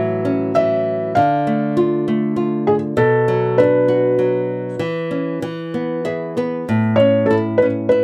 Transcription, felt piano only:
0.00 0.51 E5 medium
0.55 1.18 E5 medium
1.15 1.72 F5 medium
2.67 2.74 G#4 medium
2.97 3.60 A4 medium
3.58 6.01 B4 medium
6.96 7.29 C#5 medium
7.26 7.33 A4 medium
7.58 7.65 B4 medium
7.89 8.03 B4 medium

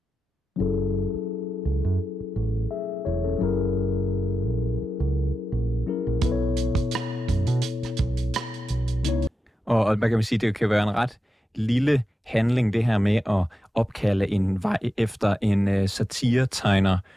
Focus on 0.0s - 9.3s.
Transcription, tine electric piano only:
0.56 3.00 F#3 medium
0.56 2.65 C#4 medium
0.56 2.66 E4 medium
0.60 2.67 G#4 medium
0.60 2.67 A4 medium
2.71 3.04 G#4 soft
2.71 3.04 E5 soft
3.05 3.23 E4 soft
3.05 3.23 C#5 medium
3.24 3.38 C#4 soft
3.24 3.57 A4 soft
3.38 5.82 F#3 medium
3.38 5.83 C#4 medium
3.38 5.83 E4 medium
3.38 5.84 G#4 medium
3.43 5.85 A#4 medium
5.86 6.22 F#3 soft
5.86 6.22 C#4 soft
5.86 6.21 E4 soft
5.86 6.23 G#4 soft
5.86 6.23 A#4 soft
6.20 8.99 B2 medium
6.20 9.00 B3 medium
6.20 9.01 E4 medium
6.24 9.01 A4 medium
6.24 6.31 B4 medium
6.32 9.05 C#5 medium
9.03 9.27 C#3 medium
9.03 9.27 B3 medium
9.03 9.27 D#4 medium
9.03 9.27 E4 medium
9.09 9.27 C#5 medium

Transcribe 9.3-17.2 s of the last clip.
Og, og hvad kan man sige, det kan være en ret lille handling, det her med at opkalde en vej efter en uh, satiretegner.